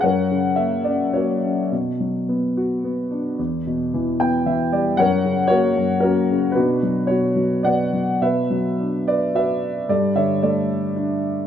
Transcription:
<<
  \new Staff \with { instrumentName = "Grand piano" } { \time 3/4 \key b \minor \tempo 4 = 110 << { fis''4 e''8 d''8 cis''8. r16 | r2. | r4. g''8 e''8 d''8 | fis''4 cis''4 ais'4 |
b'4 cis''4 <d'' fis''>4 | e''4. d''8 e''4 | d''8 e''8 d''4 r4 | } \\ { <ais' cis''>4. r8 <fis' ais'>4 | r2. | r2. | <ais' cis''>4 <fis' ais'>4 <cis' fis'>4 |
<d' fis'>4 fis'4 <fis' b' d''>4 | b'4. b'8 b'4 | a'8 cis''8 a'4 r4 | } >> }
  \new Staff \with { instrumentName = "Grand piano" } { \clef bass \time 3/4 \key b \minor fis,8 cis8 ais8 cis'8 ais8 cis'8 | b,8 fis8 b8 fis'8 b8 d'8 | e,8 b,8 e8 b8 e8 g8 | fis,8 cis8 ais8 fis,8 ais8 cis8 |
b,8 fis8 b,8 fis8 b,8 fis8 | b,8 fis8 d'4 fis'4 | g,8 d8 a4 d'4 | }
>>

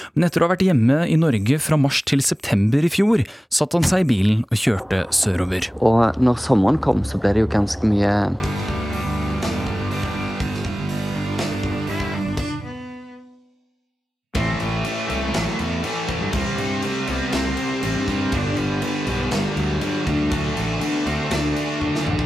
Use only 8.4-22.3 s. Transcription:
<<
  \new Staff \with { instrumentName = "Clean electric guitar" } { \time 4/4 \key g \major \tempo 4 = 121 <g, d g b d' g'>8 <g b d' g'>8 <g b d' g'>4 <g, d g b d' g'>8 <g b d' g'>8 <g b d' g'>8 <g b d' g'>8 | r1 | r1 | r1 |
r1 | r1 | r1 | }
  \new Staff \with { instrumentName = "Cello" } { \time 4/4 \key g \major g8 g2 r4. | r8 a8 b8 d'8 d'4 e'8 d'8 | d'8 b4 r2 r8 | c'8 a4. fis8 e4~ e16 fis16 |
e8 g8 a8 b8 c'4. r8 | d'8 b4. g8 fis4~ fis16 g16 | fis8 a8 b8 c'8 d'4. r8 | }
  \new Staff \with { instrumentName = "Distorted electric guitar" } { \clef bass \time 4/4 \key g \major r1 | r1 | r1 | <a, e a>4 <a, e a>8 <a, e a>8 <a, e a>4 <a, e a>8 <a, e a>8 |
<c g c'>4 <c g c'>8 <c g c'>8 <c g c'>4 <c g c'>8 <c g c'>8 | <g, d g>4 <g, d g>8 <g, d g>8 <g, d g>4 <g, d g>8 <d a d'>8 | <d a d'>4 <d a d'>8 <d a d'>8 <d a d'>4 <d a d'>8 <d a d'>8 | }
  \new Staff \with { instrumentName = "Distorted electric guitar" } { \clef bass \time 4/4 \key g \major <g, d g>2. <g, d g>8 <g, d g>8~ | <g, d g>2. <g, d g>8 r8 | r1 | <a, e a>4 <a, e a>8 <a, e a>8 <a, e a>4 <a, e a>8 <a, e a>8 |
<c g c'>4 <c g c'>8 <c g c'>8 <c g c'>4 <c g c'>8 <c g c'>8 | <g, d g>4 <g, d g>8 <g, d g>8 <g, d g>4 <g, d g>8 <d a d'>8 | <d a d'>4 <d a d'>8 <d a d'>8 <d a d'>4 <d a d'>8 <d a d'>8 | }
  \new Staff \with { instrumentName = "Fingered electric bass" } { \clef bass \time 4/4 \key g \major g,,8 d,8. d,8. e,,8. g,,8 r16 g,,16 r16 | g,,8 r16 g,,8. g,,8 r16 g,,8 r16 g,8. g,,16 | r1 | a,,8 a,,8 r8 c,8 a,,16 r16 e,8 r8. g,16 |
c,16 r16 g,8 r8 c,16 r16 c,8 r8 a,,16 g,8. | g,,8 g,,8 r8 b,,8 g,,16 r16 d,8 r8 d,8~ | d,8 a,,8 r8 d,16 r16 d,8 r8 fis,,8 a,,8 | }
  \new DrumStaff \with { instrumentName = "Drums" } \drummode { \time 4/4 <hho bd>16 sn16 bd8 hho4 <hho sn>8 bd8 hho16 bd8. | <hho bd>16 sn16 bd8 hho4 <hho sn>8 bd8 hho16 bd8. | <cymc bd>4 r4 r4 r4 | <cymc bd>8 cymc8 cymc8 cymc8 <cymc sn>8 cymc8 cymc8 <cymc bd>8 |
<cymc bd>8 cymc8 cymc8 cymc8 <cymc sn>8 cymc8 cymc8 <cymc bd sn>8 | <cymc bd>8 cymc8 cymc8 cymc8 <cymc sn>8 cymc8 cymc8 <cymc bd>8 | <cymc bd>8 cymc8 cymc8 cymc8 <cymc sn>8 cymc8 bd16 sn16 toml16 bd16 | }
>>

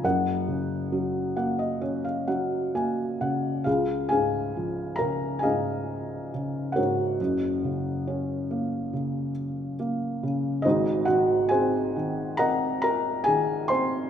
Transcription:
<<
  \new Staff \with { instrumentName = "Felt piano" } { \time 4/4 \key fis \major \tempo 4 = 68 << { <ais' fis''>2. r4 | \key des \major <f' aes' f''>8 <aes' f'' aes''>4 <bes' bes''>8 <aes' ees'' f'' aes''>4. <ges' bes' des'' ges''>8~ | <ges' bes' des'' ges''>2~ <ges' bes' des'' ges''>8 r4. | <ees' ges' c'' ees''>8 <ges' ges''>8 <aes' c'' aes''>4 <bes' ees'' ges'' bes''>8 <bes' bes''>8 <aes' aes''>8 <c'' c'''>8 | } \\ { r4. fis''16 dis''16 cis''16 eis''16 fis''8 gis''8 fis''8 | r1 | r1 | r1 | } >> }
  \new Staff \with { instrumentName = "Felt piano" } { \clef bass \time 4/4 \key fis \major <fis,, fis,>8 cis8 fis8 ais8 cis'8 fis8 ais8 cis8 | \key des \major des,8 aes,8 f8 des8 aes,4 des8 aes,8 | <ges,, ges,>8 des8 des'8 bes8 des4 bes8 des8 | <aes,, aes,>8 ees8 c'8 ees8 c'4 ees8 c'8 | }
>>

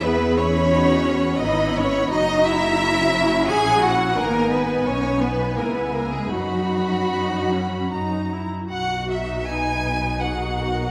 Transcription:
<<
  \new Staff \with { instrumentName = "Violin section" } { \time 3/4 \key b \major \tempo 4 = 85 b''2 b''4 | ais''2 fis''4 | gis''2 gis''4 | b''2 ais''8 r8 |
fis''8 e''8 gis''4 fis''4 | }
  \new Staff \with { instrumentName = "Violin section" } { \time 3/4 \key b \major << { b'8 cis''4. dis''8 cis''8 | dis''8 e''4. gis''8 fis''8 | ais'8 b'8 cis''8 b'8 ais'16 b'16 ais'16 gis'16 | fis'2~ fis'8 r8 |
fis'4 b'4 gis'8 ais'8 | } \\ { r2. | r2. | r2. | r2. |
dis'2 dis'4 | } >> }
  \new Staff \with { instrumentName = "Viola section" } { \time 3/4 \key b \major << { gis'4 fis'4 e'4 | fis'4 fis'4 e'4 | dis'4 dis'4 e'4 | fis'4 dis'8 cis'8 dis'8 e'8 |
fis'4 dis'4 fis'4 | } \\ { e'4 dis'8 cis'8 b4 | dis'4 cis'2 | b2. | dis'4 r2 |
r2. | } >> }
  \new Staff \with { instrumentName = "Cello section" } { \time 3/4 \key b \major b8 cis'4. dis'8 cis'8 | dis'8 e'4. gis'8 fis'8 | ais8 b8 cis'8 b8 ais16 b16 ais16 gis16 | fis2~ fis8 r8 |
b,2. | }
  \new Staff \with { instrumentName = "Double bass section" } { \clef bass \time 3/4 \key b \major e,2 gis,,4 | fis,,2 ais,,4 | gis,,4 b,,4 cis,4 | fis,2 fis,8 r8 |
b,,2. | }
>>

